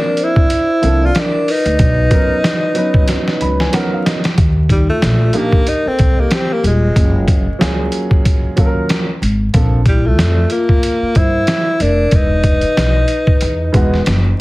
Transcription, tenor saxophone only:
Already playing: D4
0.23 E4
1.06 F4
1.19 D4
1.51 D#4
4.71 G3
4.90 A3
5.37 A#3
5.69 D#4
5.88 C4
6.20 A#3
6.34 C4
6.53 A#3
6.67 G#3
9.88 G3
10.07 A3
10.52 A#3
11.17 E4
11.82 D4
12.15 D#4

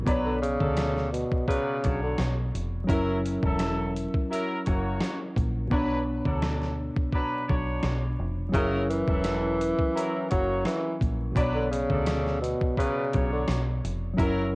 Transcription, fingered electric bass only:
0.07 B1
0.61 D2
1.85 B1
2.19 B1
2.55 F1
2.89 F#1
3.43 E1
4.67 F#1
5.37 A#1
5.71 B1
6.26 D2
7.50 B1
7.84 B1
8.19 F1
8.54 F#1
9.08 E1
10.32 F#1
11.01 A#1
11.36 B1
11.90 D2
13.15 B1
13.49 B1
13.84 F1
14.19 F#1

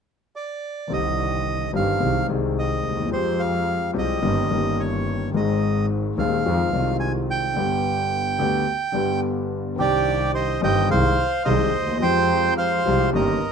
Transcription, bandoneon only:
0.36 D5
0.93 D#5
1.76 F5
2.59 D#5
3.13 C5
3.39 F5
3.98 D#5
4.80 C#5
5.36 D#5
6.19 F5
7.00 G#5
7.31 G5
9.79 G4 D5
10.35 C5 D#5
10.63 D#5 G5
10.91 C5 F5
11.45 C5 D#5
12.02 C5 G5
12.58 C5 F5
13.15 A#4 D#5

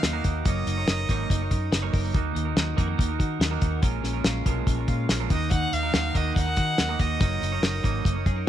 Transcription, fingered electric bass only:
0.03 D#2
0.24 D#2
0.46 F#1
0.67 F#1
0.88 F#1
1.09 G#1
1.30 F#1
1.51 F#2
1.72 F#1
1.93 F#1
2.15 D#2
2.35 D#2
2.57 D#2
2.78 F2
2.99 D#2
3.20 D#3
3.40 D#2
3.62 D#2
3.83 A#1
4.04 A#1
4.24 A#1
4.46 B1
4.67 A#1
4.88 A#2
5.09 A#1
5.30 D#2
5.73 D#2
5.94 D#2
6.15 D#2
6.36 D#2
6.57 D#3
6.79 D#2
7.00 D#2
7.21 F#1
7.42 F#1
7.62 F#1
7.84 G#1
8.05 F#1
8.26 F#2

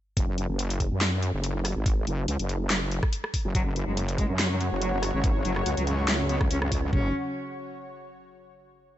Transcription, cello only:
3.55 F#3
3.66 F#2
3.76 F#2
3.87 G#3
3.97 F#2
4.08 F#2
4.18 G#3
4.29 F#2
4.39 F#2
4.50 F#3
4.60 F#2
4.72 F#2
4.81 F#3
4.93 F#2
5.03 F#2
5.14 C#3
5.24 F#2
5.35 F#2
5.45 F#3
5.56 F#2
5.66 F#2
5.77 F#3
5.87 F#2
5.99 F#2
6.08 A3
6.20 F#2
6.30 B3
6.41 F#2
6.51 C#4
6.62 F#2
6.72 F#2
6.83 F#2
6.93 C#4

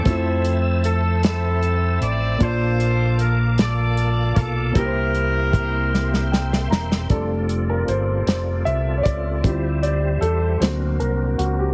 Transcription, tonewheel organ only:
Already playing: C5 A5
0.06 E5 E6
2.41 A#3 F5 D6
4.76 E5 G5 C6
7.11 C4 F4 A4 D5
9.43 G3 G4 C5 E5
10.61 C4 D4 F#4 A#4

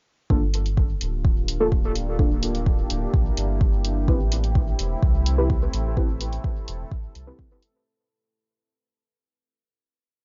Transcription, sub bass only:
0.30 G1
1.01 D1
2.90 D1
3.14 A#1
3.37 G1
4.08 A1
4.79 E1
5.03 C2
5.73 A1
6.68 E1
6.92 A1
7.15 C2

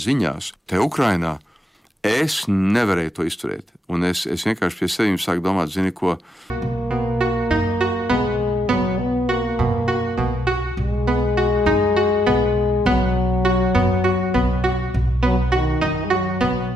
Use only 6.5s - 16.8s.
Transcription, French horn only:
Already playing: A#3
8.10 G#3
8.70 F#3
8.99 B3
9.30 A#3
10.78 G#3
12.87 F#3
15.23 F#3
15.51 D#3
16.04 G#3
16.12 F#3

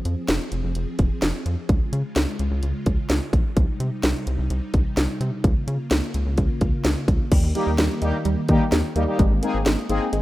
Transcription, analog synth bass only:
0.05 F2
0.29 F1
0.52 F1
0.64 F1
0.76 F1
0.99 F1
1.22 F1
1.46 F2
1.69 C#2
1.93 C#3
2.16 C#2
2.40 C#2
2.51 C#2
2.63 C#2
2.86 C#2
3.10 C#2
3.33 A#1
3.57 C2
3.80 C3
4.03 C2
4.27 C2
4.39 C2
4.50 C2
4.74 C2
4.97 C2
5.21 C3
5.44 C#2
5.67 C#3
5.91 C#2
6.14 C#2
6.26 C#2
6.38 C#2
6.61 C#2
6.85 C#2
7.08 C#2
7.32 D#2
7.43 D#2
7.67 D#2
7.79 D#2
8.02 D#2
8.25 D#2
8.49 D#3
8.72 D#2
8.96 D#2
9.19 G#1
9.31 G#1
9.54 G#1
9.66 G#1
9.89 G#1
10.13 G#1

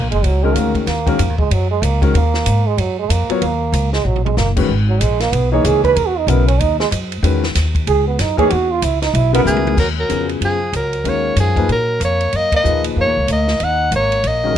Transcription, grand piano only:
0.43 D#3 G#3 C#4 F#4 A#4
1.06 D#3 G#3 C#4 F#4 A#4
2.01 D#3 G#3 C#4 F#4 A#4
3.29 F#3 B3 F4 A#4 C#5
4.56 D#3 G#3 C#4 F#4 B4
5.52 E3 A#3 D#4 G#4 C#5
6.28 C#3 F#3 B3 E4 A#4
7.23 D#3 G#3 C#4 F#4 B4
8.37 E3 A#3 D#4 G#4 C#5
9.33 C#3 F#3 B3 E4 A#4
10.09 C#3 B3 F4 F#4 G#4
11.04 D#3 G#3 C#4 F#4 A#4
11.56 F3 A#3 D#4 G#4 B4
12.64 A#2 F3 D#4 G#4 B4
14.44 D#3 G#3 C#4 F#4 A#4

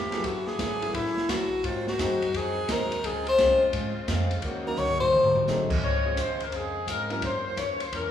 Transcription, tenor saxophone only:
Already playing: G4
0.26 F#4
0.47 G#4
0.94 E4
1.30 F#4
1.65 F4
1.89 F#4
2.36 G#4
2.71 A#4
3.05 G#4
3.28 C5
4.67 A#4
4.78 C#5
5.00 C5

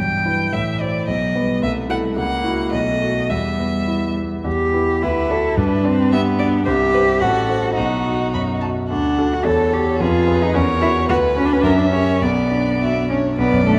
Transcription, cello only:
Already playing: E3
0.53 E3
1.08 F#3
1.35 G3
1.62 A3
2.17 A#3
2.73 A3
3.32 G3
4.46 G4
5.02 E4
5.58 D4
5.85 C4
6.12 B3
6.66 G4
7.21 F#4
7.76 D#4
8.90 D4
9.33 F#4
9.45 A4
9.73 G4
10.00 F4
10.42 D#4
10.55 C#4
10.82 E4
11.09 F#4
11.37 C#4
11.45 D4
11.52 C#4
11.61 D4
11.70 C#4
11.77 D4
11.86 C#4
12.22 B3
13.09 C#4
13.38 B3
13.66 A3

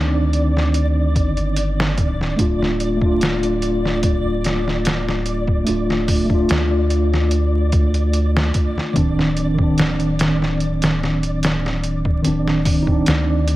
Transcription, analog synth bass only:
Already playing: D2
1.16 G1
1.98 D1
2.39 D1
5.68 D1
6.50 D2
8.96 D1
12.26 D1
13.08 D2

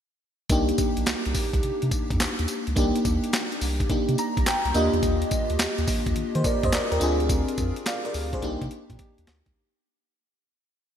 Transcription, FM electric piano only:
0.50 A#3 D4 D#4 G4
2.76 A#3 D4 D#4 G4
3.90 A#3 D4 D#4 G4
4.19 A#5
4.47 G5
4.74 A#3 D4 F4 G4 D#5
6.35 C5
6.45 A#4 D5
6.64 C5 D#5
6.73 A#4 D5
6.91 G4 A#4
7.00 C4 D4 F4 G#4
7.86 D5 F5
8.05 A#4 D5
8.34 G#4 C5
8.42 A#3 D4 D#4 G4

